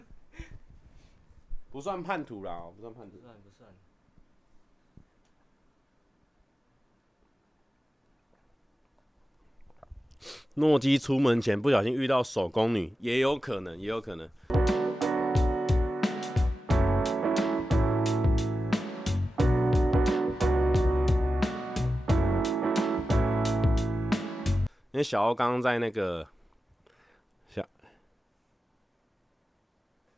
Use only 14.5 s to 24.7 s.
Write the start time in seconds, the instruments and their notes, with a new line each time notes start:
14.53 upright piano D3 F#3 B3 D4 F#4, kick
14.67 snare, closed hi-hat
15.01 upright piano D3 F#3 B3 D4 F#4, closed hi-hat
15.35 kick, closed hi-hat
15.69 kick, closed hi-hat
16.03 snare, closed hi-hat
16.23 closed hi-hat
16.36 kick, closed hi-hat
16.69 upright bass F#1, upright piano E3 F#3 A3 C#4 E4, kick, closed hi-hat
17.06 closed hi-hat
17.23 upright piano E3 F#3 A3 C#4 E4
17.37 snare, closed hi-hat
17.58 muted upright bass stroke
17.70 upright bass A1, upright piano E3 F#3 A3 C#4 E4, kick, closed hi-hat
18.06 closed hi-hat
18.24 kick
18.38 closed hi-hat
18.73 snare, closed hi-hat
19.06 upright bass F#1, closed hi-hat
19.38 upright bass B1, upright piano D3 F#3 B3 D4 F#4, kick, closed hi-hat
19.73 kick, closed hi-hat
19.93 upright piano D3 F#3 B3 D4 F#4, kick
20.06 snare, closed hi-hat
20.28 muted upright bass stroke
20.40 upright bass C#2, upright piano B2 F#3 B3 D4 F#4, closed hi-hat
20.74 kick, closed hi-hat
21.08 kick, closed hi-hat
21.42 snare, closed hi-hat
21.76 upright bass B1, closed hi-hat
22.08 upright bass F#1, upright piano E3 F#3 A3 C#4 E4, kick, closed hi-hat
22.45 closed hi-hat
22.62 upright piano E3 F#3 A3 C#4 E4
22.76 snare, closed hi-hat
22.98 muted upright bass stroke
23.09 upright bass A1, upright piano E3 F#3 A3 C#4 E4, kick, closed hi-hat
23.45 closed hi-hat
23.64 kick
23.78 closed hi-hat
24.12 snare, closed hi-hat
24.46 upright bass F#1, closed hi-hat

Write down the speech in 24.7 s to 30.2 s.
因为小欧刚刚在那个小，